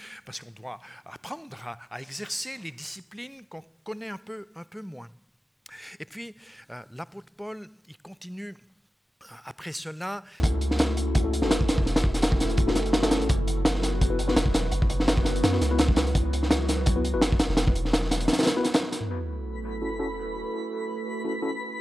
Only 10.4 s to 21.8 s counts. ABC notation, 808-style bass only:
X:1
M:4/4
L:1/16
Q:"Swing 16ths" 1/4=168
K:F#m
V:1 name="808-style bass" clef=bass
C,,8- C,,3 F,,,4 E,,,- | E,,,8- E,,,2 F,,,4- F,,, A,,, | F,,,12 E,,,4 | F,,,8 F,,2 C,,6- |
C,,8- C,,3 F,,,4 E,,,- | E,,,8 z8 | z16 | z16 |]